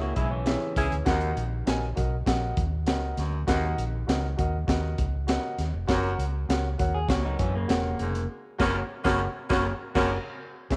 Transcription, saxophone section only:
0.16 C#4 E4 G#4
0.77 C#4 E4 G#4
8.60 A#3 C#4 F#4
9.04 A#3 C#4 F#4
9.49 A#3 C#4 F#4
9.95 A#3 C#4 F#4

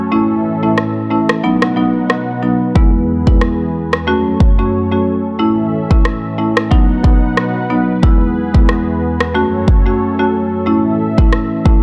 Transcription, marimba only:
0.12 A3 C#4 E4
0.63 A3 C#4 E4
1.11 A3 C#4 E4
1.44 F#3 B3 D#4
1.76 F#3 B3 D#4
2.42 F#3 B3 D#4
2.75 G#3 B3 E4
3.27 G#3 B3 E4
4.07 A3 C#4 F#4
4.59 A3 C#4 F#4
4.92 A3 C#4 F#4
5.39 A3 C#4 E4
5.90 A3 C#4 E4
6.38 A3 C#4 E4
6.71 F#3 B3 D#4
7.04 F#3 B3 D#4
7.70 F#3 B3 D#4
8.03 G#3 B3 E4
8.54 G#3 B3 E4
9.34 A3 C#4 F#4
9.86 A3 C#4 F#4
10.19 A3 C#4 F#4
10.66 A3 C#4 E4
11.18 A3 C#4 E4
11.65 A3 C#4 E4

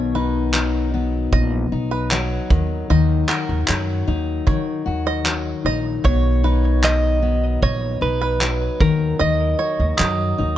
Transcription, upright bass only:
Already playing: B1
1.33 A#1
1.72 B1
2.51 D#2
2.90 D#2
3.49 D#2
3.69 F#2
4.08 D#2
4.47 D#3
4.87 D#2
5.65 A#1
6.05 B1
7.63 A#1
8.02 B1
8.80 D#2
9.21 D#2
9.80 D#2
10.00 F#2
10.39 D#2

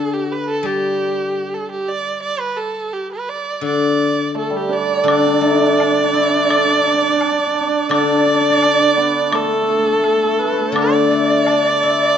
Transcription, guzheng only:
Already playing: D3
0.63 G3
3.61 D3
5.04 D3
5.41 A3
5.78 D4
6.13 E4
6.49 A4
7.89 D3
10.72 D3
11.11 A3
11.48 D4
11.83 E4

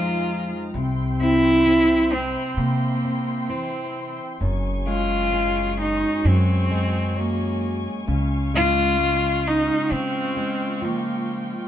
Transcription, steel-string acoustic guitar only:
Already playing: F2 F3 G#3 D#4 G#4
0.75 C3
1.21 C4
1.66 C4
3.05 C4
3.50 E3
4.41 F#2
4.87 G#3
5.33 G#3
6.71 G#3
7.16 F#3
8.08 C#3
8.54 G#3
9.00 G#3
10.37 G#3
10.82 F3

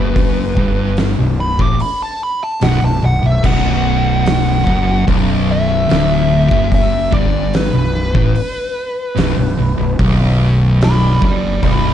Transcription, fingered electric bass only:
Already playing: F#1
0.57 G1
1.19 B0
1.59 A1
2.62 B0
2.83 B0
3.03 B0
3.24 B0
3.44 B0
4.67 F#1
5.08 B0
5.91 D1
6.51 F#1
7.13 G1
7.74 B0
8.15 A1
9.17 B0
9.37 B0
9.58 B0
9.79 B0
9.99 B0
11.22 F#1
11.63 B0

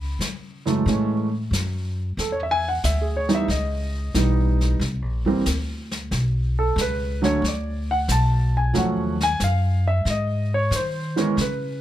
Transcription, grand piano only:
Already playing: B5
0.66 F#2 C#3 E3 G#3 A3
0.87 E3 G#3 A3 C#4
2.20 A4
2.32 C#5
2.43 E5
2.51 G#5
2.68 F#5
2.85 E5
3.01 G#4
3.17 C#5
3.29 E3 G3 B3 D#4
3.35 E5
3.51 D#5
4.15 E3 G3 B3 D#4
5.26 E3 G3 A#3 C4
6.59 A4
6.81 B4
7.22 D3 F#3 A3 C#4 C#5
7.48 D5
7.91 F#5
8.12 A5
8.57 G#5
8.73 F3 F#3 A3 C#4
8.78 F#5
9.23 G#5
9.44 F5
9.88 E5
10.10 D#5
10.54 C#5
10.76 C5
11.16 E3 G#3 B3 C#4 A#4
11.41 B4

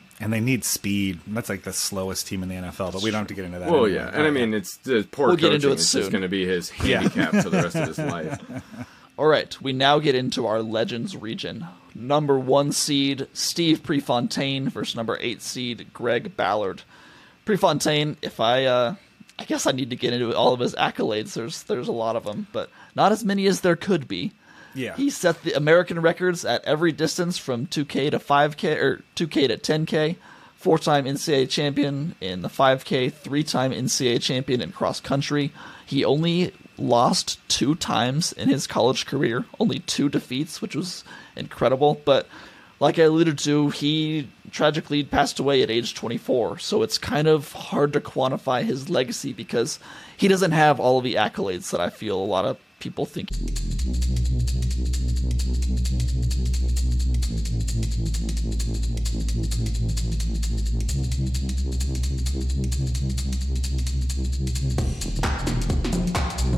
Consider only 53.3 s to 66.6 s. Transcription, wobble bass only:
Already playing: E1
53.79 B1
57.23 A1
60.89 C2
64.78 E1
65.01 E1
65.16 E1
65.39 E1
66.38 B1

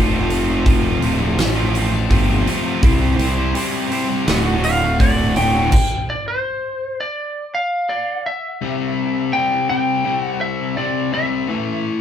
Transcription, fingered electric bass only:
Already playing: F1
1.02 D1
1.38 A1
2.11 G1
2.83 C2
3.18 C2
4.28 D1
5.36 D1

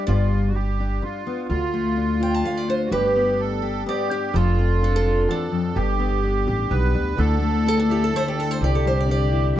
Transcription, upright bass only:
0.08 G1
1.50 D2
2.92 G1
4.34 F1
5.76 G1
6.47 A1
6.71 B1
6.95 D2
7.18 D2
8.61 C2

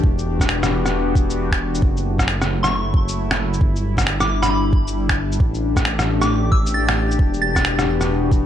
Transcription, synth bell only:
2.63 C#6
4.20 D6
4.42 B5
4.50 B5
6.21 D6
6.52 E6
6.74 A6
7.42 A6
7.55 A6

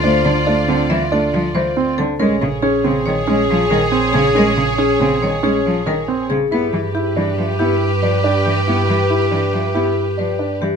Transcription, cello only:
0.04 A3
0.25 D3
0.47 A3
0.68 D3
0.90 E3
1.12 A3
1.33 F3
1.55 E3
1.98 D3
2.20 G#3
2.42 C#3
2.85 C#3
3.07 D#3
3.28 G#3
3.50 F3
3.71 D#3
4.14 C#3
4.36 G#3
4.57 C#3
5.01 C#3
5.22 D#3
5.44 G#3
5.65 F3
5.86 D#3
6.30 C#3
6.52 B3
6.73 E3
7.17 E3
7.38 F3
7.60 B3
8.02 F3
8.45 E3
8.67 B3
8.89 E3
9.31 E3
9.53 F3
9.75 B3
10.19 F3
10.61 E3

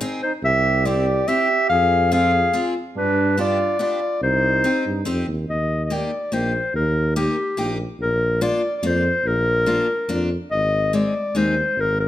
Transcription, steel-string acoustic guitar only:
0.01 C4 D#4 G#4
0.85 C4 E4 G4
1.28 C4 E4 G4
2.12 C4 F4 G#4
2.53 C4 F4 G#4
3.37 B3 D4 G4
3.79 B3 D4 G4
4.64 C4 D#4 G4
5.05 C4 D#4 G4
5.90 A#3 D#4 G4
6.32 A#3 D#4 G4
7.16 A#3 D#4 G4
7.57 A#3 D#4 G4
8.41 A#3 D4 F4
8.83 A#3 D4 F4
9.66 A#3 D4 F4
10.09 A#3 D4 F4
10.93 G#3 C4 D#4
11.35 G#3 C4 D#4

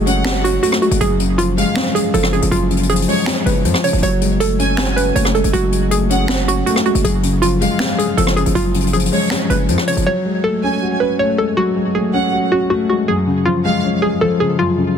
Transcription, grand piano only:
Already playing: F#3 G#3 A3 C#4 F#4
0.06 C#4
0.25 F#4
0.44 C#4
0.63 A3
0.82 G#3
1.01 F#2
1.19 C#3
1.38 F3
1.58 G#3
1.76 C#4
1.95 G#3
2.14 F3
2.33 C#3
2.52 F#2
2.70 C#3
2.90 F3
3.08 G#3
3.27 C#4
3.46 G#3
3.65 F3
3.84 C#3
4.02 F#3
4.21 G#3
4.40 A3
4.59 C#4
4.78 F#4
4.97 C#4
5.16 A3
5.34 G#3
5.53 F#3
5.72 G#3
5.91 A3
6.10 C#4
6.29 F#4
6.48 C#4
6.67 A3
6.86 G#3
7.04 F#2
7.23 C#3
7.42 F3
7.61 G#3
7.80 C#4
7.99 G#3
8.18 F3
8.37 C#3
8.55 F#2
8.74 C#3
8.93 F3
9.12 G#3
9.31 C#4
9.50 G#3
9.69 F3
9.87 C#3
10.06 F#3
10.25 G#3
10.44 A3
10.63 C#4
10.82 F#4
11.01 C#4
11.20 A3
11.38 G#3
11.57 F#3
11.76 G#3
11.95 A3
12.14 C#4
12.33 F#4
12.52 C#4
12.71 A3
12.89 G#3
13.08 F#2
13.27 C#3
13.46 F3
13.65 G#3
13.84 C#4
14.03 G#3
14.22 F3
14.41 C#3
14.59 F#2
14.78 C#3

